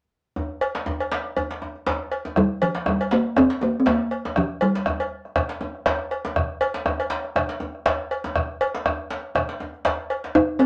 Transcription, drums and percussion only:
0.36 djembe bass medium
0.61 cowbell soft
0.75 djembe slap medium
0.86 djembe tone medium
0.86 djembe bass medium
1.00 cowbell soft
1.12 djembe slap medium
1.25 djembe slap soft
1.37 cowbell soft
1.37 djembe bass medium
1.51 djembe slap soft
1.62 djembe tone medium
1.75 djembe slap soft
1.87 cowbell soft
1.87 djembe slap medium
1.87 djembe bass medium
2.12 cowbell soft
2.25 djembe slap soft
2.25 djembe tone soft
2.36 bombo rim medium
2.36 bombo low medium
2.36 djembe slap soft
2.36 djembe bass medium
2.61 cowbell medium
2.61 djembe slap soft
2.75 djembe slap medium
2.86 bombo rim medium
2.86 djembe slap soft
2.86 djembe tone medium
2.86 djembe bass medium
3.01 cowbell soft
3.11 djembe slap medium
3.25 bombo rim soft
3.25 djembe slap soft
3.36 bombo rim medium
3.36 bombo low medium
3.36 cowbell soft
3.36 djembe bass medium
3.50 djembe slap medium
3.61 djembe slap soft
3.61 djembe tone medium
3.75 bombo rim soft
3.86 bombo rim medium
3.86 cowbell soft
3.86 djembe slap medium
3.86 djembe bass medium
4.11 cowbell soft
4.25 djembe slap medium
4.25 djembe tone medium
4.36 bombo rim medium
4.36 bombo low medium
4.36 djembe slap soft
4.36 djembe bass medium
4.61 cowbell medium
4.61 djembe slap soft
4.75 djembe slap medium
4.86 bombo rim medium
4.86 djembe slap soft
4.86 djembe tone medium
4.86 djembe bass medium
5.00 cowbell soft
5.25 bombo rim soft
5.25 djembe slap soft
5.36 bombo rim loud
5.36 bombo low loud
5.36 cowbell soft
5.36 djembe bass medium
5.49 djembe slap medium
5.61 djembe slap soft
5.61 djembe tone medium
5.75 bombo rim soft
5.86 bombo rim medium
5.86 cowbell soft
5.86 djembe slap medium
5.86 djembe bass medium
6.11 cowbell soft
6.25 djembe slap medium
6.25 djembe tone soft
6.36 bombo rim medium
6.36 bombo low loud
6.36 djembe slap soft
6.36 djembe bass medium
6.61 cowbell medium
6.61 djembe slap soft
6.74 djembe slap medium
6.86 bombo rim medium
6.86 djembe slap soft
6.86 djembe tone medium
6.86 djembe bass medium
7.00 cowbell soft
7.10 djembe slap medium
7.24 bombo rim soft
7.24 djembe slap soft
7.36 bombo rim medium
7.36 bombo low loud
7.36 cowbell soft
7.36 djembe bass medium
7.49 djembe slap medium
7.60 djembe slap soft
7.60 djembe tone medium
7.75 bombo rim soft
7.86 bombo rim loud
7.86 cowbell soft
7.86 djembe slap medium
7.86 djembe bass medium
8.11 cowbell soft
8.24 djembe slap medium
8.24 djembe tone medium
8.36 bombo rim medium
8.36 bombo low medium
8.36 djembe slap soft
8.36 djembe bass medium
8.50 djembe slap soft
8.61 cowbell medium
8.74 djembe slap medium
8.86 bombo rim loud
8.86 djembe tone medium
8.86 djembe bass medium
9.00 bombo rim soft
9.10 djembe slap medium
9.35 bombo rim loud
9.35 bombo low loud
9.35 cowbell soft
9.35 djembe bass medium
9.49 djembe slap medium
9.60 bombo rim soft
9.60 djembe tone medium
9.74 djembe slap soft
9.85 bombo rim loud
9.85 cowbell soft
9.85 djembe slap medium
9.85 djembe bass medium
9.99 djembe slap soft
10.10 cowbell soft
10.24 bombo rim soft
10.24 djembe slap soft
10.35 bombo rim medium
10.35 bombo low medium
10.35 djembe slap soft
10.35 djembe bass medium
10.60 cowbell medium
10.60 djembe slap soft

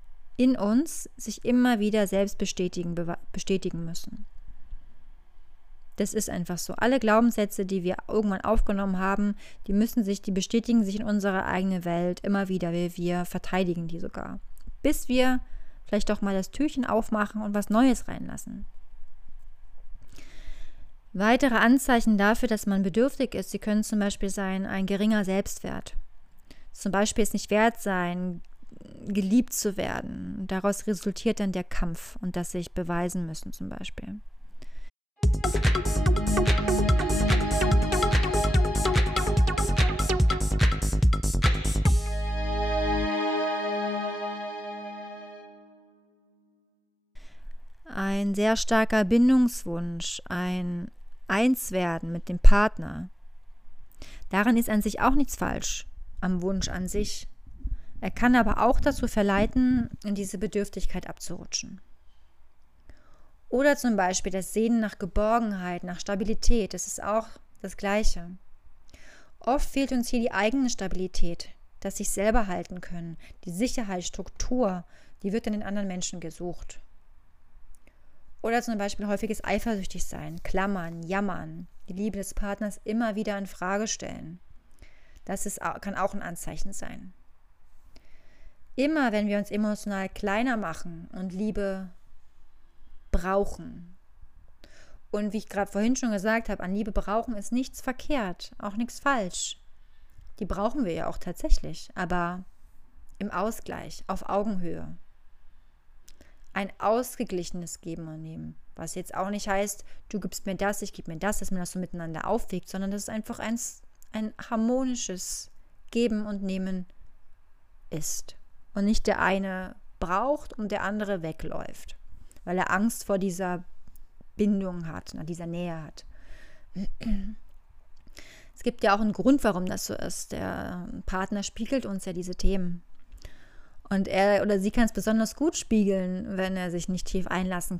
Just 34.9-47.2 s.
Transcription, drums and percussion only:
35.23 kick loud
35.23 closed hi-hat medium
35.34 closed hi-hat soft
35.44 open hi-hat loud
35.44 high woodblock soft
35.54 clap soft
35.54 closed hi-hat medium
35.65 kick loud
35.65 clap loud
35.65 closed hi-hat medium
35.75 closed hi-hat soft
35.75 high woodblock medium
35.85 open hi-hat loud
35.96 closed hi-hat medium
36.06 kick loud
36.06 closed hi-hat medium
36.16 closed hi-hat soft
36.16 high woodblock soft
36.27 open hi-hat loud
36.37 closed hi-hat medium
36.47 kick loud
36.47 clap loud
36.47 closed hi-hat medium
36.58 high woodblock soft
36.68 open hi-hat loud
36.78 closed hi-hat medium
36.89 kick loud
36.89 closed hi-hat medium
36.89 high woodblock medium
36.99 clap soft
36.99 closed hi-hat soft
37.09 open hi-hat loud
37.20 closed hi-hat medium
37.30 kick loud
37.30 clap loud
37.30 closed hi-hat medium
37.30 high woodblock soft
37.40 closed hi-hat soft
37.51 open hi-hat loud
37.61 closed hi-hat medium
37.72 kick loud
37.72 closed hi-hat medium
37.72 high woodblock soft
37.82 closed hi-hat soft
37.92 open hi-hat loud
38.03 closed hi-hat medium
38.03 high woodblock medium
38.13 kick loud
38.13 clap loud
38.13 closed hi-hat medium
38.23 closed hi-hat soft
38.34 open hi-hat loud
38.44 closed hi-hat medium
38.44 high woodblock soft
38.54 kick loud
38.54 closed hi-hat medium
38.65 closed hi-hat soft
38.75 open hi-hat loud
38.85 clap soft
38.85 closed hi-hat medium
38.85 high woodblock soft
38.96 kick loud
38.96 clap loud
38.96 closed hi-hat medium
39.06 closed hi-hat soft
39.16 open hi-hat loud
39.16 high woodblock medium
39.27 closed hi-hat medium
39.37 kick loud
39.37 closed hi-hat medium
39.47 closed hi-hat soft
39.58 open hi-hat loud
39.58 high woodblock soft
39.68 closed hi-hat medium
39.78 kick loud
39.78 clap loud
39.78 closed hi-hat medium
39.99 open hi-hat loud
39.99 high woodblock soft
40.09 closed hi-hat soft
40.20 kick loud
40.20 closed hi-hat medium
40.30 clap soft
40.30 closed hi-hat soft
40.30 high woodblock medium
40.40 open hi-hat loud
40.51 closed hi-hat medium
40.61 kick loud
40.61 clap loud
40.61 closed hi-hat medium
40.72 closed hi-hat soft
40.72 high woodblock soft
40.82 open hi-hat loud
40.92 closed hi-hat soft
41.03 kick loud
41.03 closed hi-hat medium
41.13 closed hi-hat soft
41.13 high woodblock soft
41.23 open hi-hat loud
41.34 closed hi-hat medium
41.44 kick loud
41.44 clap loud
41.44 closed hi-hat medium
41.44 high woodblock medium
41.54 closed hi-hat soft
41.65 open hi-hat loud
41.75 closed hi-hat soft
41.85 kick loud
41.85 open hi-hat medium

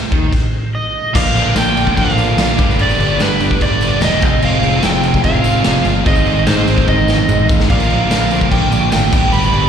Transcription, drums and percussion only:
0.12 kick loud
0.33 kick medium
0.33 crash medium
1.15 kick loud
1.15 crash loud
1.15 tambourine soft
1.15 crash medium
1.36 crash medium
1.56 snare loud
1.56 tambourine medium
1.56 crash medium
1.77 tambourine medium
1.77 crash medium
1.87 kick medium
1.87 tambourine soft
1.97 kick loud
1.97 tambourine soft
1.97 crash medium
2.09 snare soft
2.18 tambourine medium
2.18 crash medium
2.38 snare loud
2.38 tambourine medium
2.38 crash medium
2.58 kick loud
2.58 tambourine medium
2.58 crash medium
2.70 snare soft
2.79 tambourine soft
2.79 crash medium
2.89 tambourine medium
3.00 crash medium
3.20 snare loud
3.20 tambourine medium
3.20 crash medium
3.40 tambourine medium
3.40 crash medium
3.50 kick medium
3.50 tambourine soft
3.60 kick loud
3.60 tambourine soft
3.60 crash medium
3.81 tambourine medium
3.81 crash medium
4.01 snare loud
4.01 tambourine medium
4.01 crash loud
4.21 kick loud
4.21 tambourine medium
4.21 crash medium
4.41 tambourine soft
4.41 crash medium
4.63 crash medium
4.83 snare loud
4.83 tambourine medium
4.83 crash medium
5.03 tambourine medium
5.03 crash medium
5.14 kick medium
5.14 tambourine soft
5.24 kick loud
5.24 tambourine soft
5.24 crash medium
5.44 tambourine medium
5.44 crash medium
5.64 snare loud
5.64 tambourine medium
5.64 crash medium
5.85 tambourine medium
5.85 crash medium
6.06 kick loud
6.06 tambourine soft
6.06 crash medium
6.16 tambourine medium
6.26 tambourine soft
6.26 crash medium
6.36 tambourine soft
6.47 snare loud
6.47 tambourine medium
6.47 crash medium
6.67 tambourine medium
6.67 crash medium
6.78 kick medium
6.88 kick loud
6.88 high tom medium
6.88 tambourine soft
6.98 tambourine soft
7.08 snare medium
7.08 tambourine medium
7.18 mid tom medium
7.29 mid tom medium
7.29 tambourine loud
7.39 tambourine soft
7.49 kick loud
7.49 tambourine medium
7.59 snare medium
7.59 tambourine soft
7.70 kick loud
7.70 tambourine soft
7.70 crash medium
7.80 tambourine medium
7.90 crash medium
8.11 snare loud
8.11 tambourine loud
8.11 crash medium
8.31 tambourine medium
8.31 crash medium
8.41 kick medium
8.51 kick loud
8.51 tambourine soft
8.51 crash loud
8.72 tambourine medium
8.72 crash medium
8.92 snare loud
8.92 tambourine loud
8.92 crash medium
9.12 kick loud
9.12 tambourine medium
9.12 crash loud
9.33 tambourine soft
9.33 crash medium
9.43 tambourine medium
9.53 crash medium

